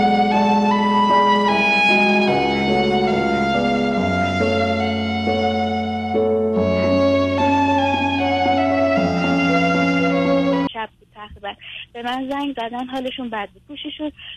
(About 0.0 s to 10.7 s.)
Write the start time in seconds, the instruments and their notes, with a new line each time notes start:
Already playing: grand piano B1 G#3 G#4 D5, violin F#5
0.32 grand piano G#3 G#4 D5, violin A5
0.71 violin B5
1.10 grand piano G#3 G#4 D5
1.48 grand piano C2, violin G#5
1.89 grand piano G#3 F#4 D#5
2.21 violin G#5
2.27 grand piano C#2, violin F#5
2.68 grand piano A3 F#4 C#5
3.07 violin F5
3.11 grand piano C#2
3.53 grand piano B3 G#4 D5
3.94 grand piano F#2, violin F5
4.40 grand piano A3 A4 C#5
4.80 violin F#5
5.27 grand piano A3 A4 C#5
6.14 grand piano A3 A4 C#5
6.56 grand piano F#2, violin C#5
6.84 grand piano C#4
7.13 grand piano C#5
7.38 grand piano C#4, violin A5
7.68 grand piano C#5
7.78 violin G#5
7.94 grand piano C#4
8.20 grand piano C#5, violin F#5
8.45 grand piano C#4
8.58 violin E5
8.70 grand piano C#5
8.96 grand piano F2, violin F5
9.24 grand piano C#4
9.48 grand piano B4
9.74 grand piano C#4
10.00 grand piano B4
10.13 violin C#5
10.25 grand piano C#4
10.52 grand piano B4, violin B4